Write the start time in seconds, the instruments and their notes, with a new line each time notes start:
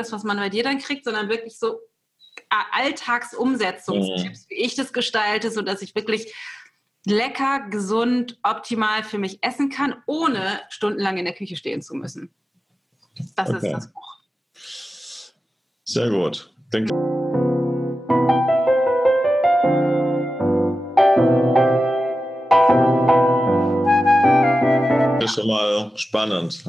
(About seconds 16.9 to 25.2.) Already playing: upright piano D3 F3 C4
17.33 upright piano C#3 F3 B3
18.09 upright piano C3 E3 B3 B5
18.29 upright piano G5
18.48 upright piano E5
18.67 upright piano C5
18.86 upright piano B4
19.05 upright piano C5
19.24 upright piano D5
19.43 upright piano F5
19.63 upright piano D3 F3 C4
20.39 upright piano G2 F3 B3
20.97 upright piano G4 D5 E5 G5
21.16 upright piano B2 C3 E3 E4 B4 C5 E5
21.55 upright piano G4 C5 E5 G5
22.51 upright piano B4 E5 G5 B5
22.68 upright piano B2 C3 E3 G4 C5 E5 G5
23.08 upright piano B4 E5 G5 B5
23.46 upright piano G2 F3 B3
23.86 flute G#5
24.05 flute G#5
24.23 upright piano C3 B3 D4 E4 G4, flute G5
24.43 flute F5
24.61 upright piano C3 B3 D4 E4 G4, flute E5
24.81 flute E5
24.90 upright piano C3 B3 D4 E4 A4
24.99 flute E5